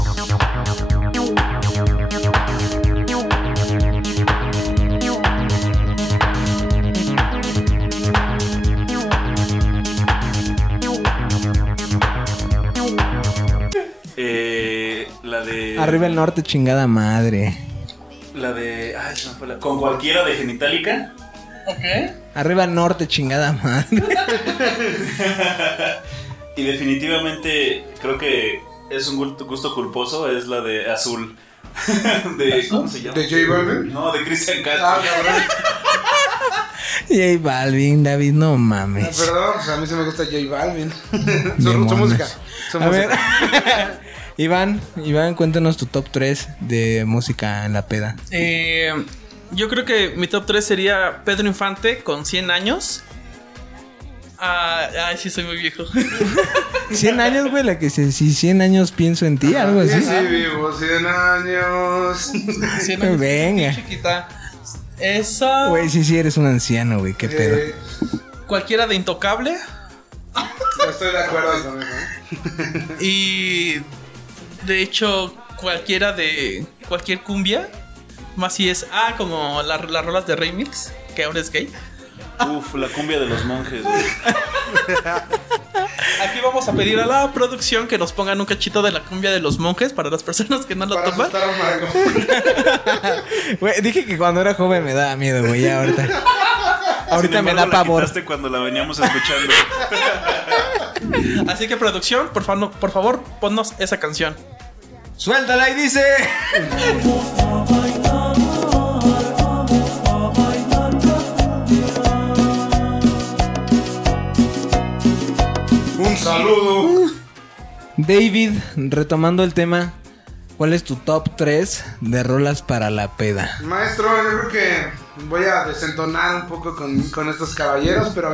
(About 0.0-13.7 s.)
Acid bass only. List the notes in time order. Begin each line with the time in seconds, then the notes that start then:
0.05 G#2
0.17 G#3
0.29 G#2
0.41 G#2
0.54 B2
0.66 G#2
0.78 G#1
0.90 G#2
1.02 G#2
1.14 B3
1.26 G#3
1.38 G#2
1.50 B2
1.62 G#2
1.75 G#2
1.87 G#2
1.99 G#2
2.11 G#3
2.23 G#2
2.35 G#2
2.47 B2
2.59 G#2
2.72 G#1
2.84 G#2
2.96 G#2
3.08 B3
3.20 G#3
3.32 G#2
3.44 B2
3.56 G#2
3.68 G#2
3.93 G#2
4.05 G#3
4.17 G#2
4.29 G#2
4.41 B2
4.53 G#2
4.65 G#1
4.77 G#2
4.89 G#2
5.01 B3
5.13 G#3
5.25 G#2
5.38 B2
5.50 G#2
5.62 G#2
5.74 G#2
5.86 G#2
5.98 G#3
6.10 G#2
6.22 G#2
6.34 B2
6.46 G#2
6.58 G#1
6.71 G#2
6.83 G#2
6.95 F#3
7.07 C#3
7.19 G#2
7.31 B3
7.43 B3
7.55 G#2
7.67 G#2
7.80 G#2
7.92 G#3
8.04 G#2
8.16 G#2
8.28 B2
8.40 G#2
8.52 G#1
8.64 G#2
8.76 G#2
8.88 B3
9.01 G#3
9.13 G#2
9.25 B2
9.37 G#2
9.49 G#2
9.61 G#2
9.73 G#2
9.85 G#3
9.97 G#2
10.09 G#2
10.21 B2
10.33 G#2
10.46 G#1
10.58 G#2
10.70 G#2
10.82 B3
10.94 G#3
11.06 G#2
11.18 B2
11.30 G#2
11.43 G#2
11.54 G#2
11.67 G#2
11.79 G#3
11.91 G#2
12.03 G#2
12.15 B2
12.27 G#2
12.39 G#1
12.51 G#2
12.63 G#2
12.75 B3
12.88 G#3
13.00 G#2
13.12 B2
13.24 G#2
13.36 G#2
13.48 G#2
13.60 G#2